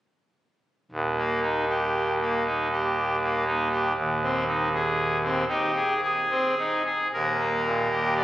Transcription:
pipe organ
0.91 D#1 D#2
1.17 A#3
1.42 D#4
1.69 G4
2.21 A#3
2.46 D#4
2.72 G4
3.22 A#3
3.46 D#4
3.71 G4
3.96 D#1 D#2
4.22 C4
4.48 D#4
4.74 G#4
5.23 C4
5.48 D#4 G4
5.76 G#4
6.02 G#4
6.30 C4
6.59 D#4
6.85 G#4
7.13 D#1 D#2 A#4
7.39 A#3
7.64 A#2
7.91 G4
8.16 D5

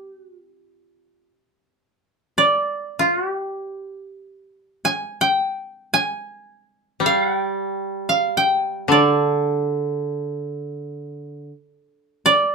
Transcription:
koto
Already playing: G4 G5
0.17 F#4
0.39 F4
2.38 D5
2.99 F4
3.26 G4
4.85 G#5
5.21 G5
5.94 G#5
7.00 G3
7.06 F5
7.24 F#5
7.35 G5
8.09 F5
8.37 G5
8.88 D3 D5
12.26 D5

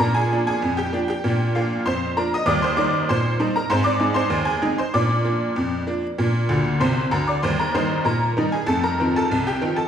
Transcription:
honky-tonk piano
0.00 A#2 D4 A#4 A#5
0.14 G#4 G#5
0.32 F3 A#3 D4
0.47 G#4 G#5
0.62 F2
0.77 G4 G5
0.93 F3 A#3 D4
1.08 G4 G5
1.24 A#2 D4
1.55 F3 A#3 D4 F4 F5
1.86 F2 C5 C6
2.17 F3 A#3 D4 A#4 A#5
2.34 D#5 D#6
2.46 D#2 G3 D5 D6
2.62 C5 C6
2.77 G3 A#3 D#4 D5 D6
3.09 A#2 C5 C6
3.40 G3 A#3 D#4
3.56 A#4 A#5
3.70 G#2 C4 C5 C6
3.84 D5 D6
4.00 G#3 C4 D#4
4.14 C5 C6
4.30 D#2
4.45 G#4 G#5
4.62 G#3 C4 D#4
4.78 C5 C6
4.94 A#2 D4 D5 D6
5.24 F3 A#3 D4
5.56 F2
5.87 F3 A#3 D4
6.18 A#2 D4
6.49 D2 D3
6.80 C2 C3 C5 C6
7.11 D2 D3 A#4 A#5
7.27 D5 D6
7.42 D#2 G3 C5 C6
7.59 A#4 A#5
7.74 D#3 G3 D#4 C5 C6
8.05 A#2 A#4 A#5
8.37 D#3 G3 D#4
8.52 G#4 G#5
8.66 F2 A3 A4 A5
8.83 A#4 A#5
9.00 D#3 F3 C4
9.16 A4 A5
9.31 C2
9.47 G4 G5
9.62 D#3 F3 C4
9.77 A4 A5

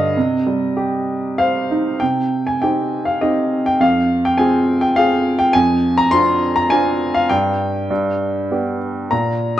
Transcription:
upright piano
Already playing: G2 D3 D#5 F5
0.17 C3
0.47 G3
0.77 G4
1.38 C5 F5
1.71 D#4
2.00 C3 G5
2.47 G#5
2.62 C4 D#4 G4 G5
3.05 F5
3.21 C4 D#4 G4 D#5
3.66 G5
3.80 F2 F5
4.25 G5
4.38 C4 F4 G#4 G#5
4.81 G5
4.96 C4 F4 G#4 F5
5.39 G5
5.53 F2 G#5
5.98 A#5
6.11 C4 D4 F4 C6
6.56 A#5
6.70 C4 D4 F4 G#5
7.14 F5
7.29 G2 G5
7.90 G2
8.51 B3 D4 G4
9.11 A#2 A#5

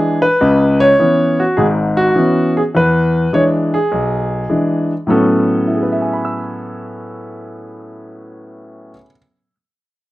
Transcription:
grand piano
Already playing: E3 G#3 D4 G#4
0.22 B4
0.41 C#2 C#3
0.80 C#5
0.99 E3 B3 C#4
1.40 F#4
1.57 G#1 G#2 G#4
1.97 F#4
2.15 E3 B3 C#4
2.57 G#4
2.75 E2 B4
3.33 E3 G#3 D4 C#5
3.74 G#4
3.92 B1
4.49 E3 G#3 D4
5.07 A2 F#3 B3 C#4 A4
5.67 E4
5.75 G#4
5.83 B4
5.92 E5
6.02 G#5
6.13 B5
6.25 E6

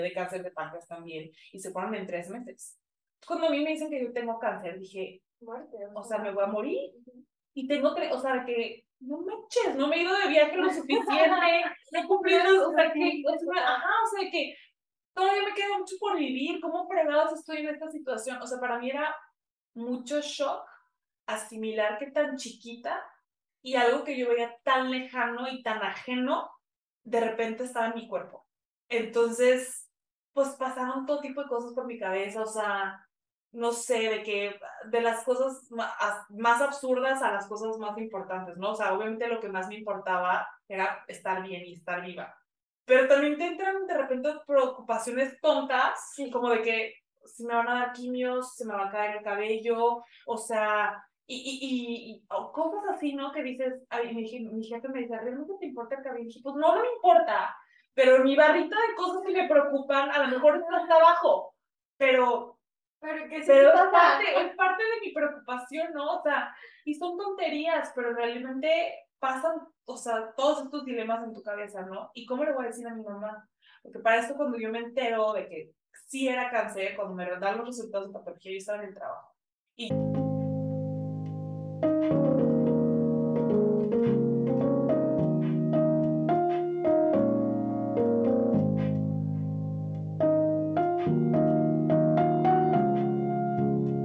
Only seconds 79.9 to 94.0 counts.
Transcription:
felt piano
Already playing: G#2 D#3 C4 C5
80.14 C4 C5
81.83 D#4 D#5
82.10 D#3 F#3 A#3 C#4 C#5
82.24 C4 C5
82.39 A#3 A#4
82.66 A#3 A#4
83.36 A#3 A#4
83.50 G#3 G#4
83.92 A#3 A#4
84.06 C#3 F3 G#3
84.47 C4 C5
84.61 C#4 C#5
84.89 D#4 D#5
85.18 D#3 F#3 A#3
85.73 D#4 D#5
86.29 F4 F5
86.84 D#4 D#5
87.13 A#2 G#3 C#4 C#5
87.97 A#3 A#4
88.24 C4 C5
88.53 G#2 D#3 C4
90.20 D#4 D#5
90.76 F4 F5
91.06 D#3 F#3 A#3
91.33 D#4 D#5
91.89 D#3 F#3 A#3 D#4 D#5
92.17 F4 F5
92.45 F#4 F#5
92.73 C#3 F3 G#3 F4 F5
93.58 C#3 F3 G#3

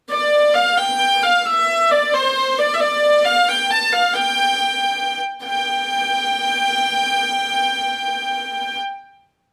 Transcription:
hurdy-gurdy
0.10 D5
0.54 F5
0.78 G5
1.23 F5
1.46 E5
1.91 D5
2.14 C5
2.59 D5
2.74 E5
2.80 D5
3.25 F5
3.49 G5
3.71 A5
3.93 F5
4.14 G5
5.44 G5

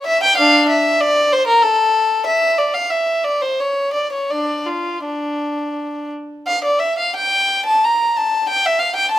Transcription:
violin
0.06 E5
0.23 G5
0.37 D4 F5
0.69 E5
1.01 D5
1.32 C5
1.47 A#4
1.62 A4
2.27 E5
2.58 D5
2.74 F5
2.90 E5
3.24 D5
3.41 C5
3.60 C#5
3.93 D5
4.13 C#5
4.30 D4 D5
4.67 F4
5.05 D4
6.47 F5
6.64 D5
6.79 E5
6.99 F5
7.16 G5
7.66 A5
7.84 A#5
8.16 A5
8.49 G5
8.66 E5
8.79 F5
8.96 G5
9.11 A5

